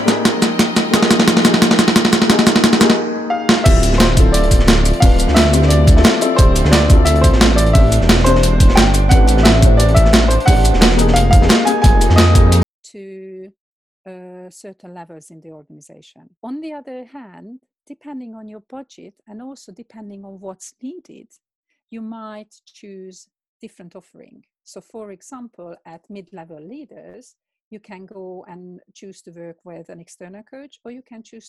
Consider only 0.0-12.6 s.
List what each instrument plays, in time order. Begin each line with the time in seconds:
Already playing: string section A2 C4 E4 D5 G5 B5, felt piano C4 D4 G4 B4 C5 D5
0.05 felt piano A#3 D#4 G4, snare, closed hi-hat, shaker
0.10 felt piano G#4
0.25 string section F3 G#3 A#4 D#5, snare, closed hi-hat
0.42 snare, closed hi-hat, shaker
0.59 snare, closed hi-hat
0.76 snare, closed hi-hat, shaker
0.91 felt piano A#3 D#4 G4, snare, closed hi-hat
0.95 felt piano G#4
1.03 snare
1.11 snare, closed hi-hat, shaker
1.20 snare
1.28 snare, closed hi-hat
1.37 snare
1.42 felt piano A#3 D#4 G4, snare, closed hi-hat, shaker
1.47 felt piano G#4
1.54 snare
1.62 snare, closed hi-hat
1.71 snare
1.79 snare, closed hi-hat, shaker
1.88 snare
1.96 snare, closed hi-hat
2.05 snare
2.13 snare, closed hi-hat, shaker
2.22 snare
2.27 felt piano A#3 D#4 G4, snare, closed hi-hat
2.32 felt piano G#4
2.39 snare, shaker
2.47 snare, closed hi-hat, shaker
2.56 snare
2.64 snare, closed hi-hat
2.73 snare, shaker
2.78 felt piano A#3 D#4 G4, snare, closed hi-hat, shaker
2.83 felt piano G#4
2.90 snare
3.30 grand piano F5
3.49 snare
3.64 detuned saw bass D1, string section F3 C4 D5, felt piano C4 E4 F4, grand piano E5, kick, closed hi-hat, crash
3.68 felt piano G4
3.83 closed hi-hat, shaker
3.93 snare
3.98 grand piano C5, snare, closed hi-hat
4.15 felt piano C4 E4 F4, kick, closed hi-hat, shaker
4.20 felt piano A4
4.33 grand piano D5, closed hi-hat
4.43 closed hi-hat
4.51 kick, closed hi-hat, shaker
4.59 snare
4.67 snare, closed hi-hat
4.86 closed hi-hat, shaker
4.93 closed hi-hat
5.00 detuned saw bass D1, felt piano C4 D4 F4, grand piano F5, kick, closed hi-hat, open hi-hat
5.05 felt piano B4
5.19 closed hi-hat, shaker
5.28 detuned saw bass D2, snare
5.34 grand piano E5, snare, closed hi-hat
5.45 snare
5.51 felt piano C4 E4 F4, closed hi-hat, shaker
5.56 felt piano G4
5.62 snare
5.68 grand piano D5, closed hi-hat
5.87 kick, closed hi-hat, shaker
5.95 felt piano C4 E4 F4 A4, snare
6.04 snare, closed hi-hat
6.21 felt piano C4 E4 F4 A4, closed hi-hat, shaker
6.36 detuned saw bass D1, felt piano C4 E4, grand piano C5, kick, closed hi-hat
6.41 felt piano G4
6.55 closed hi-hat, shaker
6.65 detuned saw bass D2, snare
6.71 grand piano D5, snare, closed hi-hat
6.88 felt piano C4 E4 F4, kick, closed hi-hat, shaker
6.92 felt piano A4
7.05 grand piano E5, closed hi-hat
7.16 closed hi-hat
7.22 grand piano C5, kick, closed hi-hat, shaker
7.33 detuned saw bass A1, snare
7.41 snare, closed hi-hat
7.56 grand piano D5, closed hi-hat, shaker
7.66 closed hi-hat
7.72 detuned saw bass A1, felt piano C4 D4 G4, string section D4, grand piano E5, kick, closed hi-hat, open hi-hat
7.77 felt piano D5
7.92 closed hi-hat, shaker
8.01 detuned saw bass E1, snare
8.09 snare, closed hi-hat
8.19 snare
8.24 felt piano C4 D4 G4, grand piano C5, closed hi-hat, shaker
8.28 felt piano C5
8.35 snare
8.43 closed hi-hat
8.60 kick, closed hi-hat, shaker
8.69 snare
8.75 detuned saw bass G1, grand piano G5, snare, closed hi-hat
8.94 closed hi-hat, shaker
9.09 detuned saw bass A1, felt piano C4 D4 G4, grand piano F#5, kick, closed hi-hat
9.14 felt piano B4
9.27 closed hi-hat, shaker
9.37 snare
9.43 grand piano E5, snare, closed hi-hat
9.60 felt piano C4 D4 G4, kick, closed hi-hat, shaker
9.65 felt piano C5
9.77 grand piano D5, closed hi-hat
9.88 closed hi-hat
9.95 grand piano E5, kick, closed hi-hat, shaker
10.05 snare
10.13 snare, closed hi-hat
10.28 grand piano C5, closed hi-hat, shaker
10.40 closed hi-hat
10.45 detuned saw bass A1, felt piano C4 D4 G4, grand piano F#5, kick, closed hi-hat, open hi-hat
10.50 felt piano D5
10.65 closed hi-hat, shaker
10.74 detuned saw bass E1, snare
10.81 snare, closed hi-hat
10.90 snare
10.96 felt piano A#3 D#4 G4, closed hi-hat, shaker
11.01 felt piano G#4
11.08 snare
11.14 detuned saw bass F1, string section G#3 A#3 D#4, grand piano F5, closed hi-hat
11.31 grand piano F5, kick, closed hi-hat, shaker
11.41 felt piano A#3 D#4 G4 G#4, snare
11.49 snare, closed hi-hat
11.65 felt piano A#3 D#4 G4 G#4, grand piano G#5, closed hi-hat, shaker
11.82 detuned saw bass F1, felt piano A#3 D#4 F4, grand piano G#5, kick, closed hi-hat
11.86 felt piano G#4
12.01 closed hi-hat, shaker
12.10 detuned saw bass F2, snare
12.16 grand piano D#5, snare, closed hi-hat
12.33 felt piano A#3 D#4 G4, kick, closed hi-hat, shaker
12.38 felt piano G#4
12.52 closed hi-hat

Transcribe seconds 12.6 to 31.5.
to uh, certain levels in the organization. On the other hand, depending on your budget and also depending on what's needed, you might choose different offering. So, for example, at mid-level leaders, you can go and choose to work with an external coach or you can choose